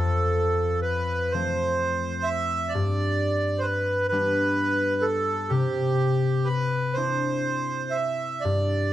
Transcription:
Already playing: harp F2 B3 D4, accordion A4
0.82 accordion B4
1.31 harp F3 A3 C4, accordion C5
2.23 accordion E5
2.69 accordion D5
2.75 harp G2
3.59 accordion B4 C5
4.08 harp G3, accordion B4
4.12 harp B3 D4
5.02 accordion A4
5.49 harp C3, accordion G4
6.45 accordion B4
6.93 harp C4 D4, accordion C5
6.98 harp E4
7.91 accordion E5
8.41 harp G2, accordion D5

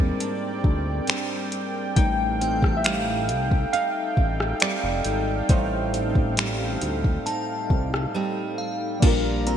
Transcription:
Already playing: analog synth bass D#2, nylon-string guitar G#2 G3 C4 D4, synth keys G3 A#3 C4 D4 G#4 A#4, analog synth pad C4 A#4 D5 G5
0.20 nylon-string guitar D4, closed hi-hat
0.64 analog synth bass D2, kick
1.07 nylon-string guitar G3 C4 D4, finger snap, closed hi-hat
1.52 closed hi-hat
1.96 analog synth bass A1, synth keys G3 A3 D#4 G5, analog synth pad D#4 A4 F5, nylon-string guitar D#4, kick, closed hi-hat
2.41 nylon-string guitar C4, synth bell G5, closed hi-hat
2.62 kick, cross-stick
2.77 synth keys E5
2.84 nylon-string guitar G3 C4 D#4, synth keys F5, finger snap, closed hi-hat
3.29 analog synth bass C2, closed hi-hat
3.51 kick
3.73 nylon-string guitar D#4, synth keys F5, closed hi-hat
4.17 analog synth bass A1, kick
4.40 cross-stick
4.60 nylon-string guitar G3 C4 D#4, synth keys D5, finger snap, closed hi-hat
4.84 analog synth bass F1
5.04 analog synth bass G#1, closed hi-hat
5.49 analog synth bass A1, nylon-string guitar A2 D#4, synth keys G3 A3 D#4 C5, kick, closed hi-hat
5.94 nylon-string guitar C4, closed hi-hat
6.15 kick
6.37 nylon-string guitar G3 C4 D#4, finger snap, closed hi-hat
6.81 analog synth bass D2, closed hi-hat
7.04 kick
7.26 nylon-string guitar D#4, synth bell A5, closed hi-hat
7.70 analog synth bass C2, kick
7.94 cross-stick
8.14 nylon-string guitar G3 C4 D#4
8.58 synth bell F5
9.00 analog synth bass A#1, nylon-string guitar A#2, synth keys G3 A#3 D4, analog synth pad G4 D5 F5 A#5, kick, closed hi-hat, crash
9.05 synth keys F4 A#4
9.47 nylon-string guitar C4, synth bell A#5, closed hi-hat

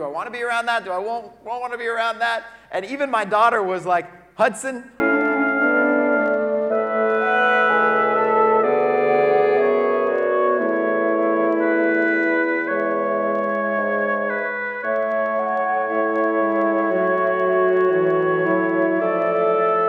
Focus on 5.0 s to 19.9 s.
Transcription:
Already playing: bassoon A2, french horn A3, clarinet C#4, flute C#5, oboe F5
5.12 clarinet D4
5.36 clarinet C#4
5.60 french horn B3, clarinet D4, flute D5
6.17 french horn A3
6.70 bassoon A2, french horn A3, clarinet B4, flute E5, oboe E5
7.21 flute F#5
7.69 bassoon C#2, flute G#5
8.16 clarinet A4, flute A5
8.62 bassoon D2, french horn B3, clarinet G#4, oboe D5, flute F#5
9.12 french horn B3
9.57 bassoon F#2, oboe C#5, flute E5
10.08 clarinet F#4, flute D5
10.58 bassoon E2, french horn A3, clarinet E4, oboe C#5, flute E5
11.61 oboe B4
12.68 bassoon E2, french horn G#3, oboe C#5, flute E5
13.78 bassoon G#2
14.30 oboe B4
14.83 bassoon A2, french horn A3, oboe C#5, flute E5
15.39 flute F#5
15.90 french horn A3, clarinet E4, flute E5
16.40 french horn G#3
16.90 french horn F#3, clarinet F#4
17.91 french horn E3, oboe C#5, flute E5
18.45 french horn F#3, clarinet E4
19.00 bassoon A2, french horn F3, clarinet A4, oboe D5
19.55 french horn F3

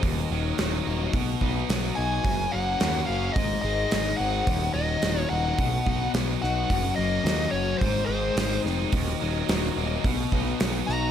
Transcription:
0.01 picked electric bass D#1, distorted electric guitar D#2, overdriven electric guitar D#2, tonewheel organ D#4 F#4 A#4 D#5, kick, open hi-hat
0.31 picked electric bass D#1, overdriven electric guitar D#3, distorted electric guitar F#3
0.58 picked electric bass D#1, distorted electric guitar D#3, overdriven electric guitar F#3, snare, open hi-hat
0.85 picked electric bass D#1, distorted electric guitar A#3, overdriven electric guitar D#4
1.13 picked electric bass B1, distorted electric guitar B2, overdriven electric guitar B2, tonewheel organ D#4 F#4 B4 D#5, kick, open hi-hat
1.41 picked electric bass B1, overdriven electric guitar B3, distorted electric guitar D#4, kick
1.69 picked electric bass B1, overdriven electric guitar F#3, distorted electric guitar B3, snare, open hi-hat
1.95 picked electric bass B1, overdriven electric guitar D#4, distorted electric guitar F#4, lead electric guitar G#5
2.25 picked electric bass F#1, overdriven electric guitar F#2, distorted electric guitar F#2, tonewheel organ C#4 F#4 A#4 C#5, kick, open hi-hat
2.52 picked electric bass F#1, overdriven electric guitar F#3, distorted electric guitar A#3, lead electric guitar F#5
2.80 picked electric bass D#2, distorted electric guitar F#3, overdriven electric guitar A#3, snare, open hi-hat
3.06 picked electric bass F#1, distorted electric guitar C#4, overdriven electric guitar F#4, lead electric guitar F5
3.33 picked electric bass G#1, distorted electric guitar G#2, overdriven electric guitar G#2, tonewheel organ D#4 G#4 C5 D#5, lead electric guitar D#5, kick, open hi-hat
3.61 picked electric bass G#1, overdriven electric guitar G#3, distorted electric guitar C4, lead electric guitar D#5
3.91 picked electric bass G#1, overdriven electric guitar D#3, distorted electric guitar G#3, snare, open hi-hat
4.17 picked electric bass G#1, overdriven electric guitar C4, distorted electric guitar D#4, lead electric guitar F#5
4.46 picked electric bass D#1, overdriven electric guitar D#2, distorted electric guitar D#2, tonewheel organ D#4 F#4 A#4 D#5, kick, open hi-hat
4.74 picked electric bass D#1, overdriven electric guitar D#3, distorted electric guitar F#3, lead electric guitar D#5
5.02 picked electric bass D#1, distorted electric guitar D#3, overdriven electric guitar F#3, snare, open hi-hat
5.20 lead electric guitar C#5
5.30 picked electric bass D#1, distorted electric guitar A#3, overdriven electric guitar D#4, lead electric guitar F#5
5.59 picked electric bass B1, distorted electric guitar B2, overdriven electric guitar B2, tonewheel organ D#4 F#4 B4 D#5, kick, open hi-hat
5.86 picked electric bass B1, overdriven electric guitar B3, distorted electric guitar D#4, kick
6.14 picked electric bass B1, overdriven electric guitar F#3, distorted electric guitar B3, snare, open hi-hat
6.42 picked electric bass B1, overdriven electric guitar D#4, distorted electric guitar F#4, lead electric guitar F#5, snare
6.70 picked electric bass F#1, distorted electric guitar F#2, overdriven electric guitar F#2, tonewheel organ C#4 F#4 A#4 C#5, kick, open hi-hat
6.96 picked electric bass F#1, overdriven electric guitar F#3, distorted electric guitar A#3, lead electric guitar D#5
7.24 picked electric bass D#2, distorted electric guitar F#3, overdriven electric guitar A#3, snare, open hi-hat
7.51 picked electric bass F#1, overdriven electric guitar F#4, lead electric guitar C#5
7.55 distorted electric guitar C#4
7.78 picked electric bass G#1, tonewheel organ D#4 G#4 C5 D#5, lead electric guitar C5, kick, open hi-hat
7.82 distorted electric guitar G#2, overdriven electric guitar G#2
8.06 picked electric bass G#1, distorted electric guitar C4, lead electric guitar C5
8.11 overdriven electric guitar G#3
8.36 picked electric bass G#1, overdriven electric guitar D#3, distorted electric guitar G#3, snare, open hi-hat
8.64 picked electric bass F1, overdriven electric guitar C4, distorted electric guitar D#4, snare
8.92 picked electric bass D#1, distorted electric guitar D#2, overdriven electric guitar D#2, tonewheel organ D#4 F#4 A#4 D#5, kick, open hi-hat
9.21 picked electric bass D#1, overdriven electric guitar D#3, distorted electric guitar F#3
9.49 picked electric bass D#1, distorted electric guitar D#3, overdriven electric guitar F#3, snare, open hi-hat
9.76 picked electric bass D#1, distorted electric guitar A#3, overdriven electric guitar D#4
10.04 picked electric bass B1, distorted electric guitar B2, overdriven electric guitar B2, tonewheel organ D#4 F#4 B4 D#5, kick, open hi-hat
10.32 picked electric bass B1, overdriven electric guitar B3, distorted electric guitar D#4, kick
10.60 picked electric bass B1, overdriven electric guitar F#3, distorted electric guitar B3, snare, open hi-hat
10.87 picked electric bass B1, overdriven electric guitar D#4, distorted electric guitar F#4, lead electric guitar A#5, snare

